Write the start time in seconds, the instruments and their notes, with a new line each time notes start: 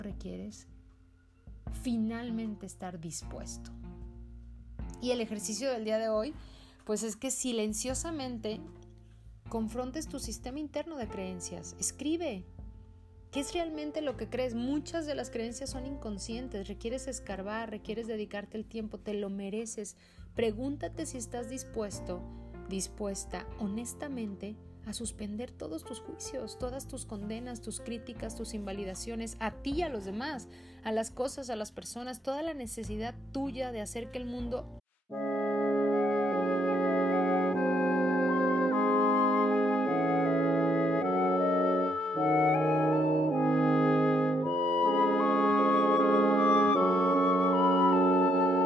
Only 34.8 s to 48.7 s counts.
35.11 bassoon C#3, french horn G#3, clarinet C#4, oboe G#4, flute E5
35.93 flute F#5
36.33 bassoon A2, french horn F#3, clarinet C#4, flute G#5
36.73 flute E5
37.12 flute F#5
37.53 bassoon G#2, clarinet C4, oboe C5, flute G#5
38.29 flute C6
38.70 french horn G#3, oboe G#4, flute C6
39.49 flute G#5
39.87 bassoon A2, french horn E3, clarinet C#4, flute F#5
40.26 flute E5
40.64 flute E5
41.01 bassoon F#2, french horn F#3, clarinet C#4, oboe A4, flute F#5
41.39 flute D#5
42.16 bassoon F#2, french horn D#3, clarinet D#4, flute F#5
42.54 flute G#5
42.93 flute A5
43.30 bassoon G#2, french horn D#3, clarinet C4, oboe G#4, flute G#5
44.44 bassoon F2, flute B5
44.83 french horn G#3, clarinet C#4, oboe G#4
45.20 flute C#6
45.59 bassoon F2
45.97 french horn G#3, clarinet C#4, oboe G#4
46.36 flute D6
46.75 bassoon F#2, french horn F#3, clarinet C#4, oboe A4, flute C#6
47.13 french horn F#3, clarinet C#4, oboe A4
47.53 flute B5
47.92 bassoon F#2, flute A5
48.29 french horn F#3, clarinet C#4, oboe A4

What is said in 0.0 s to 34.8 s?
requieres finalmente estar dispuesto. Y el ejercicio del día de hoy, pues es que silenciosamente confrontes tu sistema interno de creencias. Escribe. ¿Qué es realmente lo que crees? Muchas de las creencias son inconscientes, requieres escarbar, requieres dedicarte el tiempo, te lo mereces. Pregúntate si estás dispuesto dispuesta honestamente a suspender todos tus juicios, todas tus condenas, tus críticas, tus invalidaciones, a ti y a los demás, a las cosas, a las personas, toda la necesidad tuya de hacer que el mundo